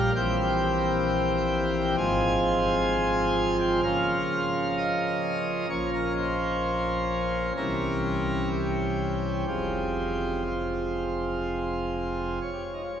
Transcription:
Already playing: A#1 A#2 G3 A#3 G4 F5
0.16 A#1 A#2 E3 C4 G4 G5
1.97 G#1 G#2 F3 C4 F4 G#5
3.61 G5
3.83 C#3 F3 A#3 F4 F5
4.78 D#5
5.69 A#1 A#2 F3 A#3 C#4 C#5
5.94 A#4
6.17 C5
7.57 C2 C3 E3 G3 C#4 A#4
8.51 G4
9.48 F1 F2 F3 G#3 C4 G4
10.46 F4
12.42 C#5
12.54 G4
12.63 F4
12.74 D#4
12.83 F4

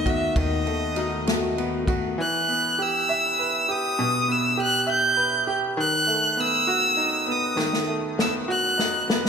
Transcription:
Already playing: D#2 D#3 A3 B3 D#4 D#5
0.06 A3 B3 F#4 E5, kick, ride
0.36 D#2 D#3 A3 B3 F#4 D#5, kick, ride
0.66 A3 B3 F#4, ride
0.95 D#3 A3 B3 D#4 F#4, ride
1.26 D#3 A3 B3 F#4, snare, ride
1.56 D#3 A3 B3 F#4, ride
1.86 A3 B3 F#4, kick, ride
2.18 E3 F#6
2.48 B3
2.79 G4 E6
3.09 E5
3.39 B4
3.69 G4 D#6
3.99 B2
4.28 B3 E6
4.58 G4
4.62 F#6
4.87 E5
4.91 G6
5.17 B4
5.47 G4
5.77 D#3 F#6
6.07 A3
6.37 B3 E6
6.67 F#4
6.97 D#4
7.26 B3
7.31 D#6
7.57 D#3, snare
7.73 snare
7.87 A3
8.18 B3 E6, snare
8.48 F#4 F#6
8.78 D#4, snare
9.08 B3, snare
9.25 snare

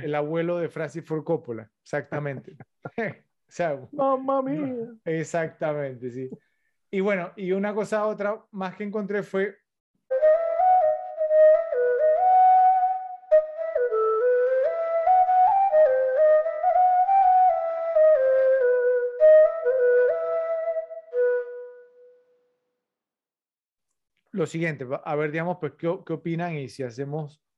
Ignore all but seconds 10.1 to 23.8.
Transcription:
10.20 D#5
10.34 E5
10.59 F#5
10.81 D#5
11.16 D#5 E5
11.28 D#5
11.54 E5
11.72 B4
11.99 D#5
12.19 F#5
13.31 D#5
13.57 E5
13.76 B4
13.89 A4
14.20 B4
14.46 C5
14.66 E5
15.06 F#5
15.26 F#5
15.47 A5
15.51 G5
15.71 D#5
15.86 C5
16.17 D#5
16.44 E5
16.63 F#5
16.70 E5
16.75 F#5
17.06 G5
17.22 F#5
17.49 E5
17.95 D#5
18.15 C5
18.60 B4
19.20 D#5
19.45 E5
19.64 B4
19.70 C5
19.79 B4
20.08 E5
21.13 B4

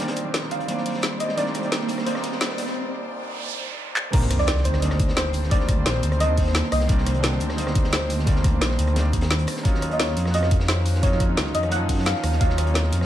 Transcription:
Already playing: D2 D#3 G3 A#3 D#4 C5 D5 G5, riser
0.00 G3 A#3 C4 D4
0.08 snare, closed hi-hat
0.16 closed hi-hat
0.22 D#3 G3 A#3
0.27 C4 D4
0.34 A#1, snare, closed hi-hat
0.43 snare
0.51 D2 F5, closed hi-hat
0.60 closed hi-hat
0.65 C2 D#3 G3 A#3, closed hi-hat
0.70 C4 D4
0.77 snare
0.86 closed hi-hat, open hi-hat
0.94 snare
1.02 snare, closed hi-hat
1.20 D#5, closed hi-hat
1.29 snare
1.36 C2 D#3 G3 A#3 C4 D4 D5, closed hi-hat
1.46 snare
1.54 cross-stick, closed hi-hat
1.60 D#3 G3 A#3, closed hi-hat
1.65 C4 D4
1.72 snare, closed hi-hat
1.80 snare
1.88 D2, closed hi-hat, open hi-hat
1.98 cross-stick, snare
2.03 G3 A#3 D#4 C5, closed hi-hat
2.08 C4 D4
2.15 cross-stick, snare
2.24 closed hi-hat
2.32 snare
2.41 snare, closed hi-hat
2.50 snare
2.58 closed hi-hat, open hi-hat
2.66 snare
2.75 noise sweep
3.96 clap
4.12 C2 D#3 G3 A#3 C4 D4 A#4 C5, kick, closed hi-hat, crash, sub drop
4.22 snare
4.31 cross-stick, closed hi-hat
4.36 D#3 G3 A#3 D5, closed hi-hat
4.41 C4 D4
4.47 snare, closed hi-hat
4.57 snare
4.64 D2 C5, closed hi-hat
4.73 cross-stick, snare
4.79 G3 A#3 D#4, closed hi-hat
4.84 C4 D4
4.90 cross-stick, snare
5.00 kick, closed hi-hat
5.08 snare
5.17 C5, snare, closed hi-hat
5.25 snare
5.33 closed hi-hat, open hi-hat
5.43 snare
5.50 D#3 G3 A#3 C4 D4 D5, kick, closed hi-hat
5.60 snare
5.68 kick, cross-stick, closed hi-hat
5.74 D#3 G3 A#3
5.79 C4 D4
5.86 A#1 C5, snare, closed hi-hat
5.94 snare
6.03 D2, closed hi-hat
6.12 cross-stick, closed hi-hat
6.17 D#3 G3 A#3 D#5, closed hi-hat
6.22 D3 C4
6.29 D#2
6.37 kick, closed hi-hat, open hi-hat
6.46 snare
6.55 snare, closed hi-hat
6.63 snare
6.72 C2 D#5, cross-stick, closed hi-hat, open hi-hat
6.80 snare
6.88 C2 D#3 G3 A#3 C4 D4, kick, closed hi-hat
6.98 snare
7.06 cross-stick, closed hi-hat
7.12 D#3 G3 A#3, closed hi-hat
7.17 D3 C4
7.23 snare, closed hi-hat
7.32 snare
7.40 D2, closed hi-hat
7.49 cross-stick, snare
7.55 G3 A#3 D#4, closed hi-hat
7.60 C4
7.67 cross-stick, snare
7.75 kick, closed hi-hat
7.84 snare
7.93 snare, closed hi-hat
8.02 snare
8.10 closed hi-hat, open hi-hat
8.19 snare
8.25 D#3 G3 A#3 C4 D4, kick, closed hi-hat
8.36 snare
8.44 kick, cross-stick, closed hi-hat
8.50 D#3 G3 A#3
8.55 C4 D4
8.61 A#1, snare, closed hi-hat
8.71 snare
8.79 D2, closed hi-hat
8.87 cross-stick, closed hi-hat
8.93 D#3 G3 A#3, snare, closed hi-hat
8.98 C4 D4
9.13 D#2, kick, closed hi-hat
9.21 snare, closed hi-hat
9.31 snare, closed hi-hat
9.39 closed hi-hat
9.47 cross-stick, closed hi-hat, open hi-hat
9.56 snare
9.63 D#2 D#3 F#3 A#3 C#4 D#4 F4, kick, closed hi-hat
9.74 snare
9.82 cross-stick, closed hi-hat
9.88 F#3 A#3 C#4, closed hi-hat
9.93 D#4 F4 D#5
10.00 C#5, snare, closed hi-hat
10.07 snare
10.17 F2, closed hi-hat
10.25 cross-stick, snare
10.31 A#3 C#4 F#4 D#5, closed hi-hat
10.35 D#4 F4
10.43 cross-stick, snare
10.51 kick, closed hi-hat
10.60 snare
10.68 C5, snare, closed hi-hat
10.78 snare
10.86 closed hi-hat, open hi-hat
10.95 snare
11.02 F#3 A#3 C#4 D#4 F4 C#5, kick, closed hi-hat
11.12 snare
11.20 kick, cross-stick, closed hi-hat
11.26 F#3 A#3 C#4
11.30 D#4 F4
11.37 C#2, snare, closed hi-hat
11.46 snare
11.55 F2 D#5, closed hi-hat
11.63 cross-stick, closed hi-hat
11.69 F#3 A#3 C#4 F#5, closed hi-hat
11.73 F3 D#4
11.80 F#2
11.89 kick, closed hi-hat, open hi-hat
11.98 snare
12.06 F5, snare, closed hi-hat
12.15 snare
12.23 D#2, cross-stick, closed hi-hat, open hi-hat
12.32 snare
12.39 D#2 F#3 A#3 C#4 D#4 F4 F5, kick, closed hi-hat
12.49 snare
12.58 cross-stick, closed hi-hat
12.64 F#3 A#3 C#4, closed hi-hat
12.68 D#4 F4
12.74 snare, closed hi-hat
12.83 snare
12.93 F2, closed hi-hat
13.01 cross-stick, snare

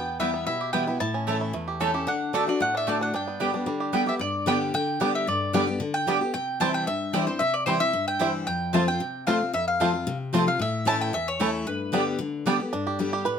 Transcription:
Already playing: E2 B3 G5
0.19 E3 G3 B3 E4 B4 E5 G5
0.34 B3
0.46 B2 E4 E5
0.61 G4
0.73 E3 G3 B3 E4 B4 G5
0.87 B3 E4
1.00 A2 E4 A5
1.14 C#4
1.27 E3 A3 C#4 E4 C#5 A5
1.41 E4
1.53 E2 A3
1.68 G4
1.80 E3 A3 C#4 E4 A4 C#5 A5
1.94 C#4 E4 G4
2.07 D3 D4 F#5
2.33 D3 A3 D4 F#4 D5 E5 A5
2.47 D4 F#4 D5
2.60 A2 A3 F#5
2.75 D4 E5
2.87 D3 A3 D4 F#4 D5 A5
3.01 D4 F#5
3.14 G2 D4 G5
3.28 B3
3.40 D3 G3 B3 G4 D5 G5
3.54 B3 D4 G4
3.66 D3 G3
3.80 G4
3.92 D3 G3 B3 G4 D5 G5
4.06 B3 G4 E5
4.19 G2 D5
4.46 D3 G3 B3 D4 G4 D5 G5
4.74 D3 G5
5.00 D3 G3 B3 D4 G4 D5 G5
5.15 E5
5.27 G2 D5
5.53 D3 G3 B3 D4 G4 D5 G5
5.67 B3 G4
5.80 D3
5.94 G5
6.07 D3 G3 B3 D4 G4 D5 G5
6.21 B3 G4
6.34 C3 G5
6.60 E3 G3 C4 E4 C5 G5 A5
6.74 G5
6.87 G2 E5
7.13 E3 G3 C4 E4 C5 D5 G5
7.27 C4 E4 C5
7.39 C3 E5
7.54 D5
7.66 E3 G3 C4 E4 C5 G5
7.80 C4 E4 E5
7.93 G2
8.08 G5
8.19 E3 G3 C4 E4 C5 G5
8.47 F2 G5
8.73 F3 A3 C4 F4 C5 A5
8.88 C4 F4 G5
9.00 C3
9.27 F3 A3 C4 F4 C5 F5 A5
9.41 C4 F4
9.53 F2 E5
9.68 F5
9.80 F3 A3 C4 F4 C5 A5
9.94 C4 F4
10.07 C3
10.33 F3 A3 C4 F4 C5 A5
10.47 C4 F4 F5
10.59 A2 E5
10.85 E3 A3 C#4 E4 C#5 A5
11.01 G5
11.13 E2 E5
11.28 C#5
11.39 E3 A3 C#4 E4 C#5 A5
11.67 G2 B4
11.92 D3 G3 B3 D4 G4 D5 G5
12.19 D3
12.46 D3 G3 B3 D4 G4 D5 G5
12.60 B3 G4
12.73 G2 D4
12.87 G4
12.99 D3 G3 B3 G4
13.13 G4
13.25 A2 B4

